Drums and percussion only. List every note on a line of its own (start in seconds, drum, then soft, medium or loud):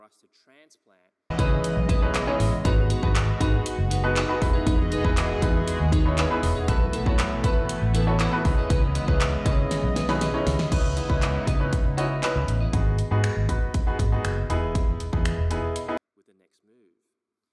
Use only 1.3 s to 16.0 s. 1.39 kick loud
1.39 closed hi-hat medium
1.64 closed hi-hat medium
1.89 kick loud
1.89 closed hi-hat medium
2.14 clap loud
2.14 closed hi-hat medium
2.40 open hi-hat medium
2.65 kick loud
2.65 closed hi-hat medium
2.90 closed hi-hat medium
3.03 kick medium
3.15 clap loud
3.15 closed hi-hat loud
3.41 kick loud
3.41 closed hi-hat medium
3.66 closed hi-hat medium
3.91 closed hi-hat medium
4.16 clap loud
4.16 closed hi-hat medium
4.42 kick loud
4.42 open hi-hat medium
4.67 kick loud
4.67 closed hi-hat medium
4.92 closed hi-hat medium
5.05 kick medium
5.17 clap loud
5.17 closed hi-hat loud
5.42 kick loud
5.42 closed hi-hat medium
5.68 closed hi-hat loud
5.92 kick loud
5.92 closed hi-hat medium
6.18 clap loud
6.18 closed hi-hat medium
6.43 open hi-hat medium
6.68 kick loud
6.68 closed hi-hat medium
6.93 closed hi-hat medium
7.06 kick medium
7.19 clap loud
7.19 closed hi-hat loud
7.44 kick loud
7.44 closed hi-hat medium
7.69 closed hi-hat loud
7.95 closed hi-hat medium
8.20 clap loud
8.20 closed hi-hat medium
8.45 kick medium
8.45 open hi-hat medium
8.70 kick loud
8.70 closed hi-hat medium
8.95 closed hi-hat medium
9.08 kick medium
9.21 clap loud
9.21 closed hi-hat loud
9.46 kick loud
9.46 closed hi-hat medium
9.71 snare medium
9.71 closed hi-hat loud
9.96 snare medium
9.96 closed hi-hat medium
10.09 snare medium
10.21 snare medium
10.21 closed hi-hat medium
10.47 snare loud
10.47 open hi-hat medium
10.59 snare loud
10.72 kick loud
10.72 closed hi-hat medium
10.72 crash loud
10.97 closed hi-hat medium
11.10 kick medium
11.22 clap loud
11.22 closed hi-hat loud
11.47 kick loud
11.47 closed hi-hat medium
11.73 kick loud
11.73 closed hi-hat medium
11.98 closed hi-hat medium
12.23 clap medium
12.23 closed hi-hat medium
12.48 closed hi-hat medium
12.73 kick loud
12.73 closed hi-hat medium
12.99 closed hi-hat medium
13.24 finger snap loud
13.24 closed hi-hat loud
13.49 kick medium
13.49 closed hi-hat medium
13.74 kick loud
13.74 closed hi-hat medium
13.99 kick medium
13.99 closed hi-hat medium
14.25 finger snap loud
14.25 closed hi-hat medium
14.50 closed hi-hat medium
14.75 kick loud
14.75 closed hi-hat medium
15.00 closed hi-hat medium
15.13 kick medium
15.25 finger snap loud
15.25 closed hi-hat loud
15.51 closed hi-hat medium
15.76 closed hi-hat medium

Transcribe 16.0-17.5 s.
with the next move.